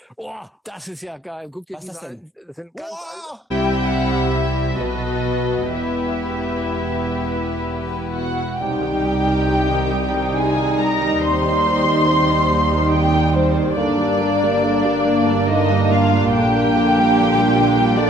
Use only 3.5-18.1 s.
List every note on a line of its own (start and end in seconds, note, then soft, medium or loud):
3.50 4.74 C2 soft
3.50 4.74 C3 soft
3.50 4.78 G3 soft
3.50 4.74 E4 soft
3.50 4.74 G4 soft
3.50 4.77 E5 soft
3.50 3.86 G5 medium
3.86 4.31 F#5 medium
4.31 4.76 E5 soft
4.77 5.73 B1 soft
4.77 5.73 B2 soft
4.77 5.71 B3 soft
4.77 5.73 F#4 soft
4.77 5.73 A4 soft
4.77 5.70 B4 soft
4.77 5.73 D#5 soft
5.71 8.35 E1 soft
5.71 8.35 E2 soft
5.71 8.35 B3 soft
5.71 8.35 E4 soft
5.71 8.09 G4 soft
5.71 8.09 B4 soft
5.71 7.63 E5 soft
8.12 8.57 F#4 soft
8.12 8.56 F#5 soft
8.12 8.63 F#5 soft
8.59 11.19 C2 soft
8.59 8.81 C3 soft
8.59 13.74 G3 soft
8.59 13.73 D#4 soft
8.59 13.74 D#4 soft
8.59 10.36 G4 soft
8.59 10.36 G5 soft
8.83 9.05 D#3 soft
9.05 9.27 G3 soft
9.27 9.49 D#3 soft
9.48 9.70 C3 soft
9.69 9.91 D#3 soft
9.92 10.14 G3 soft
10.14 10.36 D#3 soft
10.34 10.58 C3 soft
10.34 10.79 G#4 soft
10.34 10.81 G#5 soft
10.34 10.80 G#5 medium
10.57 10.79 D#3 soft
10.79 11.01 G3 soft
10.79 11.23 A#4 medium
10.79 11.23 A#5 soft
10.79 11.23 A#5 medium
11.00 11.23 D#3 soft
11.21 13.73 D#2 soft
11.21 13.74 D#2 soft
11.21 11.43 C3 soft
11.21 12.93 C5 soft
11.21 12.92 C6 medium
11.21 12.90 C6 medium
11.44 11.66 D#3 soft
11.66 11.87 G3 soft
11.86 12.07 D#3 soft
12.07 12.29 C3 soft
12.28 12.50 D#3 soft
12.50 12.72 G3 soft
12.71 12.93 D#3 soft
12.91 13.15 C3 soft
12.91 13.35 G4 soft
12.91 13.34 G5 medium
12.91 13.37 G5 medium
13.15 13.36 D#3 soft
13.33 13.56 G3 soft
13.33 13.76 C4 soft
13.33 13.77 C5 medium
13.33 13.78 C5 soft
13.56 13.77 D#3 soft
13.76 16.30 G1 medium
13.76 16.30 G2 soft
13.76 13.97 D3 soft
13.76 18.09 A#3 soft
13.76 15.45 D4 soft
13.76 18.09 D4 soft
13.76 15.20 D5 medium
13.76 15.45 D5 medium
13.99 14.20 G3 soft
14.20 14.42 A#3 soft
14.42 14.63 G3 soft
14.63 14.84 D3 soft
14.84 15.06 G3 soft
15.05 15.27 A#3 soft
15.27 15.49 G3 soft
15.48 15.70 D3 soft
15.48 15.91 D#4 medium
15.48 15.91 D#5 medium
15.48 15.93 D#5 medium
15.70 15.91 G3 soft
15.91 16.13 A#3 soft
15.91 16.34 F4 medium
15.91 16.35 F5 medium
15.91 16.34 F5 medium
16.13 16.34 G3 soft
16.33 18.09 A#1 medium
16.33 18.09 A#2 medium
16.33 16.54 D3 soft
16.33 17.96 G4 medium
16.33 17.93 G5 medium
16.33 17.99 G5 medium
16.56 16.76 G3 soft
16.76 16.97 D3 soft
16.96 17.16 G3 soft
17.17 17.37 D3 medium
17.38 17.57 G3 soft
17.57 17.77 D3 medium
17.77 17.97 G3 medium
17.96 18.09 D3 medium
17.96 18.09 D4 medium
17.96 18.09 D5 medium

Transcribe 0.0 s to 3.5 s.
Oh, das ist ja geil. Guck dir was das denn? Das sind ganz oh!